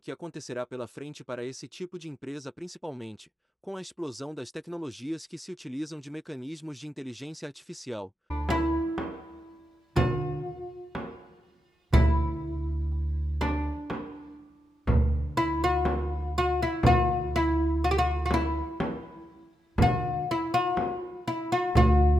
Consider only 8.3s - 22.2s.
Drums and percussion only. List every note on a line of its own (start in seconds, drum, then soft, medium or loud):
8.49 darbuka tek medium
8.49 frame drum medium
8.98 darbuka tek medium
8.98 frame drum medium
9.96 frame drum medium
9.96 darbuka dum medium
10.46 darbuka ka soft
10.95 darbuka tek medium
10.95 frame drum medium
11.93 darbuka dum medium
11.93 frame drum medium
12.42 darbuka ka soft
12.92 darbuka ka soft
13.41 darbuka tek medium
13.41 frame drum medium
13.90 darbuka tek medium
13.90 frame drum medium
14.87 frame drum medium
14.87 darbuka dum medium
15.37 darbuka ka soft
15.85 darbuka tek medium
15.85 frame drum medium
16.83 frame drum medium
16.83 darbuka dum medium
17.33 darbuka ka soft
17.83 darbuka ka soft
18.31 darbuka tek medium
18.31 frame drum medium
18.80 darbuka tek medium
18.80 frame drum medium
19.78 frame drum medium
19.78 darbuka dum medium
20.28 darbuka ka soft
20.77 darbuka tek medium
20.77 frame drum medium
21.75 frame drum medium
21.75 darbuka dum medium